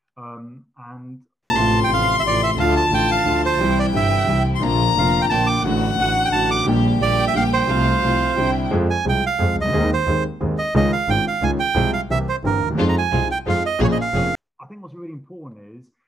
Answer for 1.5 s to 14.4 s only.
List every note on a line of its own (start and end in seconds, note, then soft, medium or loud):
1.50 1.87 C3 medium
1.50 1.80 A5 loud
1.55 1.88 A1 medium
1.55 1.88 A2 medium
1.55 1.88 F3 soft
1.55 1.89 A3 medium
1.55 1.89 A3 soft
1.55 1.89 C4 medium
1.55 1.89 F4 medium
1.55 2.60 C6 loud
1.84 1.91 G5 medium
1.88 2.22 A1 soft
1.88 2.22 A1 medium
1.88 2.22 A2 soft
1.88 2.21 C3 soft
1.88 2.22 F3 soft
1.88 2.22 A3 soft
1.88 2.23 A3 soft
1.88 2.23 C4 soft
1.88 2.23 F4 soft
1.94 2.16 F5 medium
2.19 2.56 C3 soft
2.19 2.22 E5 medium
2.24 2.56 A1 medium
2.24 2.57 A1 soft
2.24 2.57 A2 soft
2.24 2.56 F3 soft
2.24 2.57 A3 soft
2.24 2.57 C4 soft
2.24 2.57 F4 soft
2.24 2.58 F4 soft
2.24 2.41 D5 medium
2.43 2.50 E5 medium
2.57 2.90 D2 medium
2.57 2.91 D2 medium
2.57 2.89 D3 medium
2.57 2.90 F3 soft
2.57 2.90 A3 medium
2.57 2.91 A3 soft
2.57 2.90 D4 medium
2.57 2.91 F4 medium
2.57 2.75 F5 medium
2.57 3.53 A5 loud
2.61 2.92 F4 medium
2.77 2.92 A5 medium
2.90 3.24 A1 soft
2.90 3.24 A2 soft
2.90 3.23 D3 soft
2.90 3.24 F3 soft
2.90 3.25 A3 soft
2.90 3.25 D4 soft
2.90 3.25 F4 soft
2.90 3.10 G5 medium
2.94 3.25 F4 soft
3.11 3.42 F5 medium
3.24 3.58 D2 medium
3.24 3.58 D2 soft
3.24 3.58 D3 soft
3.24 3.58 F3 soft
3.24 3.59 A3 soft
3.24 3.59 D4 soft
3.24 3.59 F4 soft
3.45 3.79 C5 medium
3.53 3.62 A5 medium
3.59 3.92 C2 medium
3.59 3.93 C2 medium
3.59 3.60 C3 medium
3.59 3.91 C3 medium
3.59 3.92 E3 soft
3.59 3.93 G3 medium
3.59 3.93 C4 medium
3.59 3.93 E4 medium
3.59 4.45 G5 loud
3.63 3.94 E4 medium
3.79 3.86 D5 medium
3.93 4.26 G1 soft
3.93 4.27 G1 medium
3.93 4.27 G2 soft
3.93 4.24 C3 soft
3.93 4.26 E3 soft
3.93 4.27 G3 soft
3.93 4.27 C4 soft
3.93 4.27 E4 soft
3.93 4.43 E5 medium
4.26 4.60 C2 soft
4.26 4.61 C2 soft
4.26 4.27 C3 soft
4.26 4.60 C3 soft
4.26 4.60 E3 soft
4.26 4.61 G3 soft
4.26 4.61 C4 soft
4.26 4.61 E4 soft
4.30 4.61 E4 soft
4.56 4.93 D3 soft
4.56 4.65 C6 medium
4.61 4.94 A#1 medium
4.61 4.95 A#1 medium
4.61 4.94 A#2 medium
4.61 4.94 F3 soft
4.61 4.95 A#3 medium
4.61 4.95 A#3 soft
4.61 4.95 D4 medium
4.61 4.95 F4 medium
4.61 5.32 A#5 loud
4.95 5.29 F1 soft
4.95 5.29 F2 soft
4.95 5.27 D3 soft
4.95 5.29 F3 soft
4.95 5.29 A#3 soft
4.95 5.30 A#3 soft
4.95 5.29 D4 soft
4.95 5.29 F4 soft
4.95 5.30 F4 soft
4.95 5.21 F5 medium
5.22 5.26 G5 medium
5.29 5.63 A#1 soft
5.29 5.63 A#2 soft
5.29 5.62 D3 soft
5.29 5.63 F3 soft
5.29 5.63 A#3 soft
5.29 5.64 A#3 soft
5.29 5.63 D4 soft
5.29 5.63 F4 soft
5.29 5.64 F4 soft
5.29 5.66 G5 medium
5.29 5.48 A5 medium
5.47 5.63 D6 medium
5.63 5.97 A1 medium
5.63 5.97 A2 medium
5.63 5.95 D3 medium
5.63 5.97 F#3 soft
5.63 5.97 A3 medium
5.63 5.97 A3 soft
5.63 5.97 D4 medium
5.63 5.97 F#4 medium
5.63 6.66 F#5 medium
5.67 5.98 F#4 medium
5.97 6.31 A1 soft
5.97 6.31 A2 soft
5.97 6.30 D3 soft
5.97 6.31 F#3 soft
5.97 6.31 A3 soft
5.97 6.32 A3 soft
5.97 6.31 D4 soft
5.97 6.31 F#4 soft
5.97 6.32 F#4 soft
5.97 6.23 F#5 medium
6.25 6.28 G5 medium
6.31 6.65 A1 soft
6.31 6.65 A2 soft
6.31 6.63 D3 soft
6.31 6.65 F#3 soft
6.31 6.65 A3 soft
6.31 6.66 A3 soft
6.31 6.65 D4 soft
6.31 6.65 F#4 soft
6.31 6.66 F#4 soft
6.31 6.50 A5 medium
6.51 6.66 D6 medium
6.65 6.99 A#1 medium
6.65 6.99 A#2 medium
6.65 6.98 D3 medium
6.65 6.99 G3 medium
6.65 6.99 A#3 medium
6.65 6.99 A#3 soft
6.65 6.99 D4 medium
6.65 6.99 G4 medium
6.65 7.71 G5 medium
6.69 7.00 G4 medium
6.99 7.33 A#1 soft
6.99 7.33 A#1 medium
6.99 7.33 A#2 soft
6.99 7.32 D3 soft
6.99 7.33 G3 soft
6.99 7.33 A#3 soft
6.99 7.34 A#3 soft
6.99 7.33 D4 soft
6.99 7.33 G4 soft
6.99 7.25 D5 medium
7.03 7.34 G4 soft
7.27 7.35 E5 medium
7.33 7.67 A#1 soft
7.33 7.67 A#1 medium
7.33 7.67 A#2 soft
7.33 7.66 D3 soft
7.33 7.67 G3 soft
7.33 7.67 A#3 soft
7.33 7.67 D4 soft
7.33 7.67 G4 soft
7.33 7.68 G4 soft
7.33 7.44 F5 medium
7.53 8.51 C5 medium
7.69 8.01 C2 medium
7.69 8.01 C3 medium
7.69 8.01 F3 soft
7.69 8.01 A3 medium
7.69 8.02 A3 soft
7.69 8.01 C4 medium
7.69 8.02 F4 medium
7.69 8.37 F5 medium
8.02 8.36 C2 medium
8.02 8.36 C2 soft
8.02 8.36 C3 soft
8.02 8.35 F3 soft
8.02 8.36 A3 soft
8.02 8.36 C4 soft
8.02 8.36 F4 soft
8.02 8.37 F4 soft
8.36 8.70 C2 soft
8.36 8.70 C3 soft
8.36 8.69 D3 soft
8.36 8.69 G3 soft
8.36 8.70 C4 soft
8.36 8.70 D4 soft
8.36 8.70 E4 soft
8.36 8.71 E4 soft
8.36 8.69 G5 medium
8.71 8.86 F2 medium
8.71 8.86 F3 medium
8.71 8.85 G#3 medium
8.71 8.86 C4 medium
8.71 8.86 G#4 medium
8.90 9.05 G#5 medium
9.05 9.20 C2 soft
9.05 9.20 C2 medium
9.05 9.19 C3 soft
9.05 9.19 F3 soft
9.05 9.19 G#3 soft
9.05 9.20 C4 soft
9.05 9.20 G#4 soft
9.05 9.24 G5 medium
9.26 9.56 F5 medium
9.39 9.53 F2 medium
9.39 9.54 F2 medium
9.39 9.53 F3 medium
9.39 9.54 G#3 soft
9.39 9.54 C4 soft
9.39 9.54 G#4 medium
9.57 9.65 C2 soft
9.57 9.73 C#2 soft
9.61 9.91 D#5 medium
9.65 9.69 C#2 medium
9.65 9.73 D2 medium
9.73 9.88 D#2 medium
9.73 9.88 D#3 medium
9.73 9.88 G#3 medium
9.73 9.88 C4 medium
9.73 9.88 G#4 medium
9.93 10.24 C5 medium
10.07 10.22 D#2 soft
10.07 10.22 D#2 medium
10.07 10.22 D#3 soft
10.07 10.22 G#3 soft
10.07 10.22 C4 soft
10.07 10.22 G#4 soft
10.40 10.55 D#2 medium
10.40 10.56 D#2 soft
10.40 10.55 D#3 soft
10.40 10.55 G#3 soft
10.40 10.55 C4 soft
10.40 10.55 G#4 soft
10.58 10.74 D#5 medium
10.74 10.89 C#2 medium
10.74 10.89 C#3 medium
10.74 10.89 D#3 medium
10.74 10.89 G#3 medium
10.74 10.89 C#4 medium
10.74 10.89 F4 medium
10.74 10.91 D#5 medium
10.93 11.10 F5 medium
11.08 11.23 G#1 medium
11.08 11.23 G#1 soft
11.08 11.23 G#2 soft
11.08 11.23 D#3 soft
11.08 11.23 G#3 soft
11.08 11.23 C#4 soft
11.08 11.23 F4 soft
11.08 11.25 G5 medium
11.28 11.44 F5 medium
11.42 11.56 C#2 medium
11.42 11.56 C#2 soft
11.42 11.56 C#3 medium
11.42 11.56 D#3 soft
11.42 11.56 G#3 soft
11.42 11.56 C#4 soft
11.42 11.56 F4 medium
11.42 11.51 G#5 medium
11.60 11.91 G5 medium
11.75 11.90 C2 medium
11.75 11.90 C3 medium
11.75 11.90 F3 medium
11.75 11.90 G#3 medium
11.75 11.90 C4 medium
11.75 11.90 G#4 medium
11.93 12.01 F5 medium
12.09 12.24 C2 medium
12.09 12.24 C2 soft
12.09 12.25 C3 soft
12.09 12.24 E3 soft
12.09 12.24 A#3 soft
12.09 12.24 C4 soft
12.09 12.25 G4 soft
12.09 12.18 E5 medium
12.29 12.36 C5 medium
12.44 12.58 G1 medium
12.44 12.58 G2 soft
12.44 12.58 E3 soft
12.44 12.58 A#3 soft
12.44 12.58 C4 soft
12.44 12.59 G4 soft
12.44 12.69 A#4 medium
12.61 12.77 D#2 soft
12.66 12.70 D2 soft
12.71 12.74 D#2 medium
12.75 12.78 E2 medium
12.75 12.92 F2 medium
12.75 12.92 F3 medium
12.75 12.92 G#3 medium
12.75 12.92 C4 medium
12.75 12.92 D#4 medium
12.75 12.93 G#4 medium
12.79 12.93 F4 medium
12.89 12.95 A#5 medium
12.98 13.28 G#5 medium
13.12 13.26 C2 medium
13.12 13.26 C2 soft
13.12 13.26 C3 soft
13.12 13.26 F3 soft
13.12 13.26 G#3 soft
13.12 13.26 C4 soft
13.12 13.26 D#4 soft
13.12 13.26 F4 soft
13.12 13.27 G#4 soft
13.31 13.38 G5 medium
13.46 13.60 F2 medium
13.46 13.60 F2 soft
13.46 13.60 F3 soft
13.46 13.60 G#3 soft
13.46 13.60 C4 soft
13.46 13.60 D#4 soft
13.46 13.61 F4 soft
13.46 13.60 G#4 soft
13.46 13.63 F5 medium
13.66 13.80 D#5 medium
13.79 13.94 A#1 medium
13.79 13.93 A#2 medium
13.79 13.93 F3 medium
13.79 13.94 A#3 medium
13.79 13.94 C#4 medium
13.79 13.94 G#4 medium
13.84 13.87 C#5 medium
13.92 13.98 D#5 medium
14.01 14.35 F5 medium
14.13 14.28 F1 soft
14.13 14.28 F1 medium
14.13 14.28 F2 soft
14.13 14.27 F3 soft
14.13 14.28 A#3 soft
14.13 14.28 C#4 soft
14.13 14.28 G#4 soft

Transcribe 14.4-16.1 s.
I think what's really important is